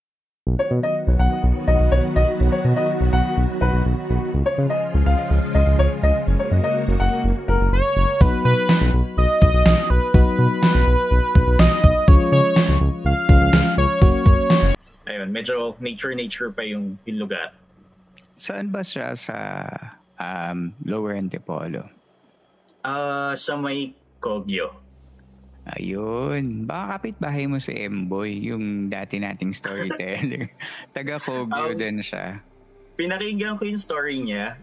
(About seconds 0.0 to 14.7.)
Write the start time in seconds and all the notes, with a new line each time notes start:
0.47 B1 D#3 F#3 B3 F#4
0.59 C#5
0.71 B2
0.83 D#5
1.07 B1
1.19 B1 F#5
1.44 B1
1.68 B1 D#5
1.80 B1
1.92 B1 C#5
2.16 B1 D#5
2.40 B1
2.52 C#5
2.65 B2
2.76 D#5
3.01 B1
3.13 B1 F#5
3.37 B1
3.61 B1 B4
3.73 B1
3.85 B1
4.10 B1
4.34 C#2 C#3 F3 G#3 F4
4.46 C#5
4.58 C#3
4.70 D#5
4.94 C#2
5.06 C#2 F5
5.31 C#2
5.55 C#2 D#5
5.67 C#2
5.79 C#2 C#5
6.03 C#2 D#5
6.27 F#1 A#3 F#4
6.39 C#5
6.51 F#2
6.64 D#5
6.88 F#1
7.00 F#1 F#5
7.24 F#1
7.48 F#1 A#4
7.60 F#1
7.72 F#1 C#5
7.97 F#1
8.21 B1 F#3 B3 D#4 F#4 B4, kick
8.45 B2 B4
8.69 snare
8.81 B1
8.93 B1
9.17 B1 D#5
9.42 B1, kick
9.54 B1
9.66 B1, snare
9.90 B1 B4
10.14 B1 F#3 B3 D#4 F#4 B4, kick
10.39 B2
10.63 snare
10.75 B1
10.87 B1
11.11 B1
11.35 B1, kick
11.47 B1
11.59 B1 D#5, snare
11.84 B1, kick
12.08 C#2 F3 G#3 C#4 F4 C#5, kick
12.32 C#3 C#5
12.56 snare
12.69 C#2
12.81 C#2
13.05 C#2 F5
13.29 C#2 F3 G#3 C#4 F4, kick
13.41 C#2
13.53 C#2, snare
13.77 C#2 C#5
14.02 F#1 F#3 A#3 C#4 F#4 C#5, kick
14.26 F#2, kick
14.50 snare
14.62 F#1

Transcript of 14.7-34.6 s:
ayun, medyo nature-nature pa yung, yung lugar. Saan ba siya sa um, Lower Antipolo? Uh, sa may Kogyo. Ayun. Baka kapit-bahay mo si Emboy, yung dati nating storyteller. Taga Kogyo um, din siya. Pinakinggan ko yung story niya.